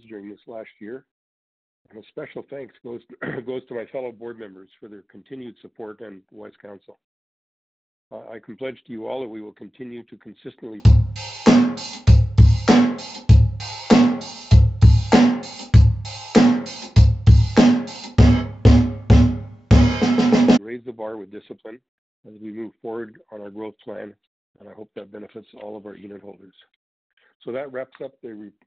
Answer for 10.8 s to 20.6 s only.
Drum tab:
CC |----------------|----------------|----------------|x---------x-----|
HH |x-o-x-oxx-o-x-ox|x-o-x-o-x-o-x-ox|x-o-x-oxx-o-x-ox|----------------|
CP |----x-------x---|----x-------x---|----x-------x---|----------------|
SD |----o-------o---|----o-------o---|----o-------o---|o--o--o---o-oooo|
BD |o-------o-o-----|o-------o-o-----|o-------o-o-----|o--o--o---o-----|